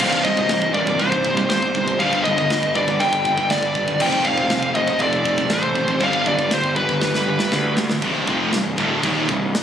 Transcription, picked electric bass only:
0.00 C1
0.25 C1
0.49 C1
0.75 C1
1.00 C1
1.50 G1
2.00 G1
2.26 G1
2.50 G1
2.76 G1
3.01 G1
3.50 G1
4.00 F1
4.25 F1
4.50 F1
4.75 F1
5.00 F1
5.50 A1
6.01 G1
6.26 G1
6.51 G1
6.76 G1
7.02 G1
7.52 D2
8.03 C1
8.28 F1
8.53 C1
8.78 D1
9.04 D#1
9.29 C1

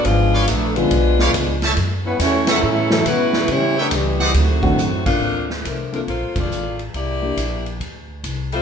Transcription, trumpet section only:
0.33 B4 C#5 D5 F5
1.20 B4 C#5 D5 F5
1.63 A4 C#5 E5 A5
2.48 A4 C#5 E5 F#5
3.76 B4 C#5 E5 G5
4.20 C5 D5 D#5 F#5

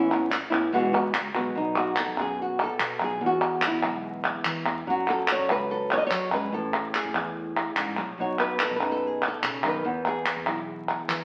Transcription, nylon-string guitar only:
Already playing: C#4
0.10 B3 C#4 E4
0.30 muted nylon-string guitar stroke
0.50 B3 C#4 E4
0.73 B2 E3 G#3 B3 F#4
0.93 G#3 B3 F#4
1.14 muted nylon-string guitar stroke
1.35 G#3 B3 F#4
1.55 B2 D#4
1.78 F#4
2.00 A4
2.21 G#4
2.42 F#4
2.63 A4
3.04 G#4
3.21 E2
3.26 F#4
3.67 E4
3.84 G#3 B3
4.87 F#3 F#4
5.10 A4
5.32 C#5
5.51 B4
5.71 A4
5.93 C#5
5.98 D#5
6.07 C#5
6.11 F#3
6.32 G#3 B4
6.53 A2 A4
6.95 G#4
7.78 G#2
7.98 A2
8.19 B2 D#4 F#4 C#5
8.40 B4
8.62 A4
8.76 B4
8.82 D#4
8.92 A4
9.07 G#4
9.28 A4
9.43 C#3
9.65 D#3 B4
9.85 E2 B3
10.08 G#4
10.48 E4

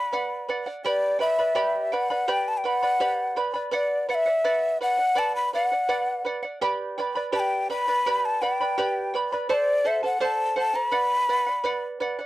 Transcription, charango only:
Already playing: D5 F#5
0.13 B4 D5 F#5
0.49 B4 D5 F#5
0.66 D5 F#5
0.85 G4 B4 D5 G5 B5
1.19 B4 D5 G5 B5
1.39 B4 D5 B5
1.55 G4 B4 D5 G5 B5
1.92 B4 D5 G5 B5
2.10 B4 D5 B5
2.28 G4 B4 D5 G5 B5
2.64 B4 D5 G5 B5
2.83 B4 D5 B5
3.00 G4 B4 D5 B5
3.36 B4 D5 G5 B5
3.54 B4 D5 B5
3.71 B4 D5 F#5
4.09 B4 D5 F#5
4.26 D5 F#5
4.44 B4 D5 F#5
4.81 B4 D5 F#5
4.98 D5 F#5
5.15 B4 D5 F#5
5.53 B4 D5 F#5
5.72 D5 F#5
5.89 B4 D5 F#5
6.25 B4 D5 F#5
6.43 D5 F#5
6.61 G4 B4 D5 G5 B5
6.98 B4 D5 G5 B5
7.15 B4 D5 B5
7.32 G4 B4 D5 G5 B5
7.70 B4 D5 G5 B5
7.88 B4 D5 B5
8.06 G4 B4 D5 G5 B5
8.42 B4 D5 G5 B5
8.61 B4 D5 B5
8.78 G4 B4 D5 G5 B5
9.14 B4 D5 G5 B5
9.32 B4 D5 B5
9.49 A4 C5 D5 F#5 A5
9.85 A4 C5 F#5 A5
10.03 A4 C5 A5
10.20 A4 C5 D5 F#5 A5
10.56 A4 C5 F#5 A5
10.74 A4 C5 A5
10.91 B4 D5 F#5
11.29 B4 D5 F#5
11.46 D5 F#5
11.64 B4 D5 F#5
12.00 B4 D5 F#5
12.19 D5 F#5

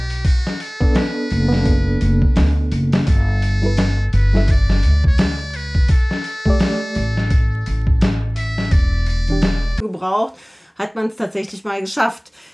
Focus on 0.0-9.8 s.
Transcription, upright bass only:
Already playing: B1
1.32 F#1
2.02 F#1
2.37 D2
2.72 F#1
3.07 G1
4.14 G1
4.85 D2
6.96 A1
7.67 A1
8.72 E1

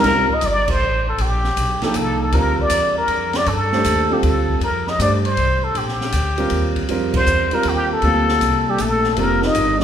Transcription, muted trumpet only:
Already playing: A#4
0.34 D#5
0.46 D5
0.70 C5
1.08 A4
1.21 G4
1.85 G4
1.96 A4
2.22 A4
2.34 A#4
2.61 D5
2.98 A#4
3.37 D5
3.48 A4
4.13 G4
4.19 G4
4.24 A4
4.63 A#4
4.89 D#5
5.02 D5
5.25 C5
5.64 A4
5.77 G4
7.16 C5
7.54 A#4
7.69 G4
7.93 A4
8.70 G4
8.81 A4
9.20 A#4
9.46 D#5

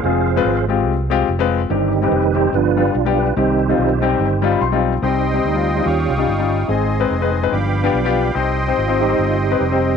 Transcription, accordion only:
5.02 D#5 G5 C6 D#6
5.86 F5 C#6
6.69 D#5 G#5 C6
7.52 F5 G5 B5 D6
8.35 D#5 C6 D#6

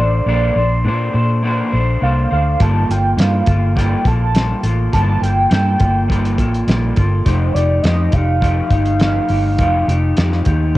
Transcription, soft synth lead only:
0.00 D5
2.02 F5
2.32 F5
2.62 A5
2.91 G5
3.19 F5
3.77 G5
4.07 A5
4.93 A5
5.22 G5
7.25 C5
7.54 D5
7.83 D#5
8.13 F5

